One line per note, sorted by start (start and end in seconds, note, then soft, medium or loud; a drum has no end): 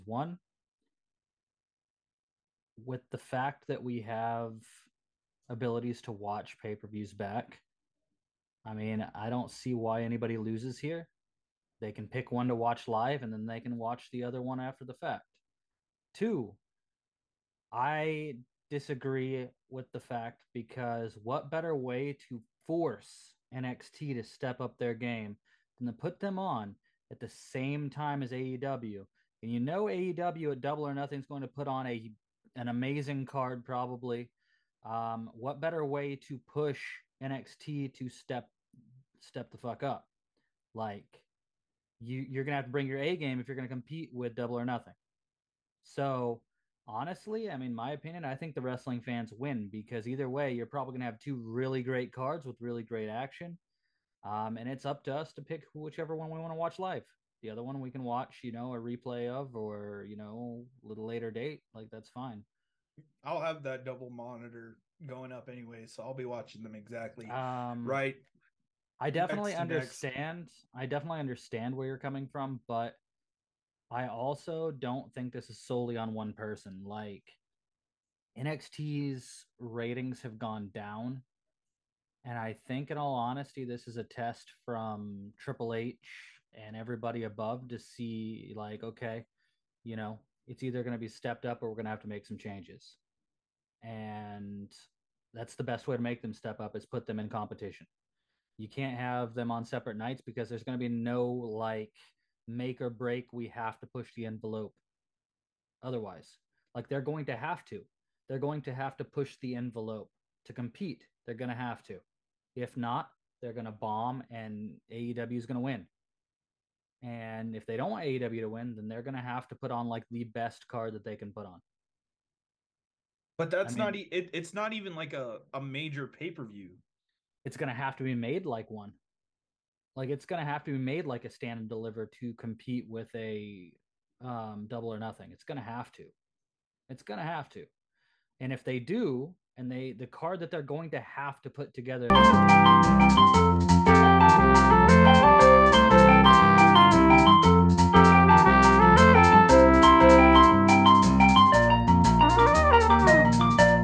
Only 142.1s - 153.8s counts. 142.10 142.23 C2 loud
142.10 142.32 C3 medium
142.10 142.82 G3 medium
142.10 143.00 C4 medium
142.10 142.49 E4 medium
142.15 142.36 A3 medium
142.15 142.23 F4 medium
142.15 142.33 C5 medium
142.15 142.30 C6 medium
142.15 low agogo medium
142.23 143.17 G4 medium
142.23 maracas medium
142.32 142.85 G2 medium
142.32 143.33 C3 medium
142.32 143.19 E3 medium
142.32 143.17 G4 medium
142.32 maracas soft
142.49 143.33 E4 medium
142.49 142.64 G5 medium
142.49 low agogo medium
142.49 maracas medium
142.66 142.81 C6 medium
142.66 low agogo medium
142.82 143.11 C2 medium
142.82 143.37 G3 medium
142.82 maracas loud
143.00 145.04 C4 medium
143.00 143.15 G5 medium
143.00 low agogo medium
143.00 maracas soft
143.09 maracas medium
143.17 143.25 G2 medium
143.17 143.37 G4 medium
143.17 143.32 C6 medium
143.27 maracas soft
143.34 144.36 F2 medium
143.34 143.62 F2 medium
143.34 143.49 A4 medium
143.34 low agogo medium
143.34 maracas medium
143.52 144.20 F4 medium
143.60 maracas soft
143.69 143.76 F2 medium
143.69 low agogo medium
143.69 maracas medium
143.86 144.28 F2 loud
143.86 144.87 F3 medium
143.86 144.19 G4 medium
143.86 144.01 A4 medium
143.86 low agogo medium
143.86 maracas soft
143.90 144.20 C3 medium
143.95 maracas medium
144.03 144.18 G5 medium
144.20 144.38 D#3 medium
144.20 144.55 F4 medium
144.20 144.36 G4 medium
144.20 144.35 A5 medium
144.20 low agogo medium
144.29 maracas medium
144.37 144.89 C2 medium
144.37 145.40 F2 medium
144.37 144.74 C3 medium
144.37 144.72 G4 medium
144.54 145.38 F4 medium
144.54 low agogo medium
144.54 maracas medium
144.64 maracas soft
144.70 144.90 F3 medium
144.70 144.90 A4 medium
144.70 low agogo medium
144.88 145.16 F2 medium
144.88 145.37 F3 medium
144.88 145.24 A3 medium
144.88 145.03 A4 medium
144.88 145.25 C5 medium
144.88 maracas loud
145.05 146.09 C4 medium
145.05 145.21 G5 medium
145.05 low agogo medium
145.14 maracas medium
145.22 145.30 C2 medium
145.22 145.75 G3 medium
145.22 145.38 A4 medium
145.22 145.74 D5 loud
145.22 145.37 A5 medium
145.38 145.68 C2 medium
145.38 146.41 C3 medium
145.38 145.54 C5 medium
145.38 low agogo medium
145.38 maracas medium
145.57 146.24 E4 medium
145.66 maracas soft
145.72 145.81 C2 medium
145.72 145.91 A3 medium
145.72 145.89 C5 loud
145.72 145.89 C6 medium
145.72 low agogo medium
145.72 maracas medium
145.90 146.32 C2 loud
145.90 146.23 E3 medium
145.90 147.26 G3 medium
145.90 146.22 A4 loud
145.90 146.05 C5 medium
145.90 low agogo medium
145.90 maracas soft
145.98 maracas medium
146.08 148.14 C4 medium
146.08 146.23 G5 medium
146.24 146.79 E3 medium
146.24 146.58 E4 medium
146.24 146.77 G4 loud
146.24 146.40 C6 medium
146.24 low agogo medium
146.33 maracas medium
146.41 146.93 G2 medium
146.41 146.91 C3 medium
146.58 147.42 E4 medium
146.58 146.73 G5 medium
146.58 low agogo medium
146.58 maracas medium
146.67 maracas soft
146.75 146.97 D3 medium
146.75 146.94 F4 medium
146.75 146.90 C6 medium
146.75 low agogo medium
146.91 147.20 C2 medium
146.91 147.09 C3 medium
146.91 147.31 E4 medium
146.91 maracas medium
146.95 147.32 C3 medium
147.09 147.27 D3 medium
147.09 147.25 G5 medium
147.09 low agogo medium
147.18 maracas medium
147.26 147.33 G2 medium
147.26 147.44 E3 medium
147.26 147.41 C6 medium
147.43 148.46 F2 medium
147.43 147.72 F2 medium
147.43 147.58 A4 medium
147.43 low agogo medium
147.43 maracas medium
147.62 148.29 F4 medium
147.70 maracas soft
147.77 147.85 F2 medium
147.77 low agogo medium
147.77 maracas medium
147.94 148.36 F2 loud
147.94 148.27 C3 medium
147.94 148.97 F3 medium
147.94 148.26 G4 loud
147.94 148.09 A4 medium
147.94 low agogo medium
147.94 maracas soft
148.04 maracas medium
148.12 149.15 C4 medium
148.12 148.27 G5 medium
148.27 148.45 D#3 medium
148.27 148.62 F4 medium
148.27 148.44 G4 medium
148.27 148.44 A5 medium
148.27 low agogo medium
148.38 maracas medium
148.45 148.97 C2 medium
148.45 148.82 C3 medium
148.45 148.81 G4 loud
148.45 muted clean electric guitar stroke medium
148.63 149.32 F4 medium
148.63 low agogo medium
148.63 maracas medium
148.72 maracas soft
148.80 148.98 F3 medium
148.80 148.98 A4 medium
148.80 low agogo medium
148.97 149.25 F2 loud
148.97 149.17 A3 medium
148.97 149.12 A4 medium
148.97 149.16 C5 loud
148.97 muted clean electric guitar stroke medium
148.97 maracas loud
149.15 149.49 F3 medium
149.15 149.47 C4 medium
149.15 149.49 A4 loud
149.15 149.29 G5 medium
149.15 low agogo medium
149.24 maracas medium
149.32 149.39 G2 medium
149.32 149.48 F4 medium
149.32 149.47 A5 medium
149.48 149.76 C2 medium
149.48 150.49 C3 medium
149.48 151.16 C3 medium
149.48 150.00 G3 medium
149.48 149.66 C4 medium
149.48 151.16 E4 medium
149.48 149.64 C5 medium
149.48 low agogo medium
149.48 maracas loud
149.68 150.17 C4 medium
149.74 maracas soft
149.82 149.90 C2 medium
149.82 149.98 C6 medium
149.82 low agogo medium
149.82 maracas medium
150.00 150.42 C2 medium
150.00 151.02 G3 medium
150.00 150.15 C5 medium
150.00 low agogo medium
150.00 maracas soft
150.10 maracas medium
150.18 150.34 C4 medium
150.18 150.33 G5 medium
150.35 150.68 C4 medium
150.35 150.49 C6 medium
150.35 low agogo medium
150.35 maracas soft
150.43 maracas medium
150.50 151.04 G2 medium
150.50 151.51 C3 medium
150.69 151.19 C4 medium
150.69 150.83 G5 medium
150.69 low agogo medium
150.69 maracas loud
150.86 151.00 C6 medium
150.86 low agogo medium
150.86 maracas soft
150.95 maracas soft
151.02 151.30 C2 medium
151.02 151.52 G3 medium
151.02 maracas loud
151.20 151.52 C4 medium
151.20 151.34 G5 medium
151.20 low agogo medium
151.20 maracas soft
151.28 maracas medium
151.36 151.43 G2 medium
151.36 151.51 G4 medium
151.36 151.51 C6 medium
151.36 maracas soft
151.46 maracas soft
151.52 151.81 A#1 medium
151.52 152.22 A#2 medium
151.52 152.55 F4 medium
151.52 151.67 D5 medium
151.52 low agogo medium
151.52 maracas medium
151.62 maracas soft
151.70 151.85 A#5 medium
151.87 152.01 F2 medium
151.87 152.54 F3 medium
151.87 low agogo medium
151.87 maracas soft
152.04 152.46 A#1 loud
152.04 low agogo medium
152.04 maracas medium
152.20 152.55 F2 medium
152.20 152.31 D4 medium
152.20 152.36 A#5 medium
152.29 152.39 F4 medium
152.29 maracas medium
152.37 152.54 D4 medium
152.37 152.48 A#4 medium
152.37 152.53 D6 medium
152.37 low agogo medium
152.37 maracas soft
152.47 152.55 D5 medium
152.47 maracas soft
152.54 153.08 D#2 medium
152.54 153.58 D#3 medium
152.54 153.39 G4 medium
152.54 152.65 D#5 medium
152.54 maracas medium
152.63 152.73 D5 medium
152.71 152.83 A#4 medium
152.71 152.88 A#5 medium
152.71 low agogo medium
152.80 152.89 A4 medium
152.80 maracas medium
152.88 153.56 A#3 medium
152.88 153.22 G4 medium
152.88 153.05 D6 medium
152.88 low agogo medium
152.99 maracas soft
153.07 153.49 A#1 medium
153.07 153.22 D#5 medium
153.07 maracas medium
153.23 153.58 A#2 medium
153.23 low agogo medium
153.32 maracas medium
153.39 153.49 F4 medium
153.39 153.56 D6 medium
153.49 153.58 G4 medium
153.49 maracas soft
153.58 153.84 A#1 medium
153.58 153.84 A#2 medium
153.58 153.84 F4 medium
153.58 153.73 D5 medium
153.58 low agogo medium
153.58 maracas medium
153.68 maracas soft